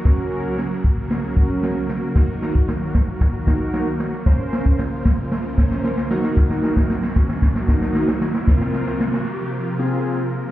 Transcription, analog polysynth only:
X:1
M:4/4
L:1/16
Q:1/4=114
K:Ebdor
V:1 name="Analog polysynth"
[DGB]4 z6 [DGB]3 z3 | [EGB]4 z6 [EGB]3 z3 | [DBc]4 z6 [DBc]3 z [EGB]2- | [EGB]4 z6 [EGB]3 z3 |
[CFB]4 z6 [CFA]3 z3 |]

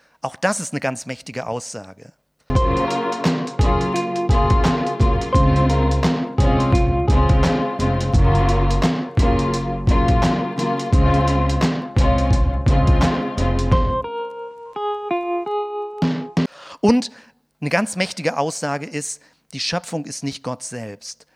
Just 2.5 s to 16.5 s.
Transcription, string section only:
X:1
M:4/4
L:1/8
Q:"Swing 16ths" 1/4=86
K:Db
V:1 name="String section"
[D,G,B,F]2 z [D,G,B,F] z [D,G,B,F]2 [D,G,B,F] | [D,A,CF]2 z [A,CDF] z [D,A,CF]2 [D,A,CF] | [D,G,B,F]2 z [D,G,B,F] z [D,G,B,F]2 [D,G,B,F] | [D,A,CF]2 z [A,CDF] z [D,A,CF]2 [D,A,CF] |
z8 |]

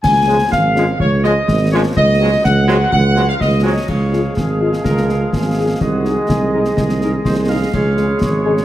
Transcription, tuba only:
X:1
M:2/4
L:1/8
Q:1/4=125
K:Db
V:1 name="Tuba" clef=bass
D,,2 A,,,2 | D,,2 A,,,2 | D,,2 D,,2 | D,,2 D,,2 |
D,,2 A,,,2 | D,,2 A,,,2 | C,,2 C,,2 | C,,2 C,,2 |
D,,2 A,,,2 |]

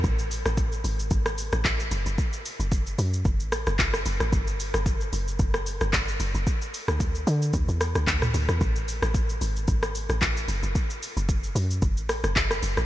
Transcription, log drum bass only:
X:1
M:4/4
L:1/16
Q:"Swing 16ths" 1/4=112
K:F#m
V:1 name="Log drum bass" clef=bass
A,,,3 A,,,3 G,,,2 G,,,3 A,,, A,,,2 F,,, F,,, | z3 F,,,3 F,,2 F,,, A,,,2 F,,, F,,,2 F,,, A,,, | =G,,,3 G,,,3 F,,,2 F,,,3 G,,, G,,,2 F,,, F,,, | z3 D,,3 D,2 D,, E,,2 D,, D,,2 D,, E,, |
A,,,3 A,,,3 G,,,2 G,,,3 A,,, A,,,2 F,,, F,,, | z3 F,,,3 F,,2 F,,, A,,,2 F,,, F,,,2 F,,, A,,, |]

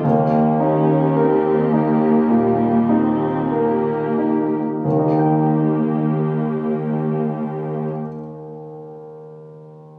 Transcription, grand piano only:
X:1
M:4/4
L:1/8
Q:1/4=47
K:Eb
V:1 name="Grand piano"
E,, E B E B,, E B E | [E,,E,EGBg]8 |]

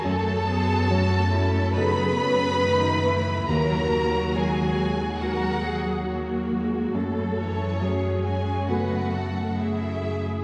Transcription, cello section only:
X:1
M:4/4
L:1/8
Q:1/4=69
K:F#dor
V:1 name="Cello section"
A G F E D C D E | F4 ^A G F2 | A2 G F B A G2 |]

